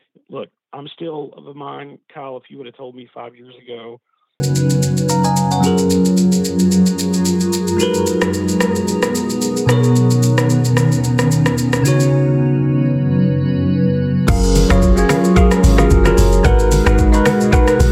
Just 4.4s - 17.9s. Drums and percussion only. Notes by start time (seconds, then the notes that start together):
4.43 shaker
4.56 shaker
4.70 shaker
4.83 shaker
4.97 shaker
5.09 shaker
5.24 shaker
5.37 shaker
5.51 shaker
5.63 shaker
5.78 shaker
5.90 shaker
6.05 shaker
6.17 shaker
6.32 shaker
6.45 shaker
6.59 shaker
6.72 shaker
6.86 shaker
6.99 shaker
7.13 shaker
7.25 shaker
7.40 shaker
7.53 shaker
7.68 shaker
7.80 shaker
7.94 shaker
8.07 shaker
8.22 cross-stick, shaker
8.33 shaker
8.48 shaker
8.60 cross-stick, shaker
8.76 shaker
8.88 shaker
9.02 cross-stick, shaker
9.15 shaker
9.30 shaker
9.42 shaker
9.57 shaker
9.69 cross-stick, shaker
9.84 shaker
9.96 shaker
10.10 shaker
10.23 shaker
10.38 cross-stick, shaker
10.50 shaker
10.65 shaker
10.77 cross-stick, shaker
10.92 shaker
11.04 shaker
11.19 cross-stick, shaker
11.31 shaker
11.46 cross-stick, shaker
11.58 shaker
11.73 cross-stick, shaker
11.86 shaker
12.00 shaker
14.28 kick, crash, low conga, shaker
14.43 shaker
14.55 open hi-hat, high conga, shaker
14.70 cross-stick, shaker
14.82 kick, shaker
14.97 shaker
15.09 cross-stick, open hi-hat, high conga, shaker
15.24 shaker
15.37 kick, shaker
15.51 cross-stick, shaker
15.63 open hi-hat, high conga, shaker
15.78 cross-stick, high conga, shaker
15.90 kick, shaker
16.05 cross-stick, high conga, shaker
16.17 open hi-hat, low conga, shaker
16.33 shaker
16.45 kick, low conga, shaker
16.59 shaker
16.72 open hi-hat, high conga, shaker
16.87 cross-stick, shaker
16.98 kick, shaker
17.13 shaker
17.26 cross-stick, open hi-hat, high conga, shaker
17.41 shaker
17.53 kick, shaker
17.67 cross-stick, shaker
17.79 open hi-hat, high conga, shaker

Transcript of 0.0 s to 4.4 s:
look, I'm still of the mind, Kyle. If you would have told me five years ago,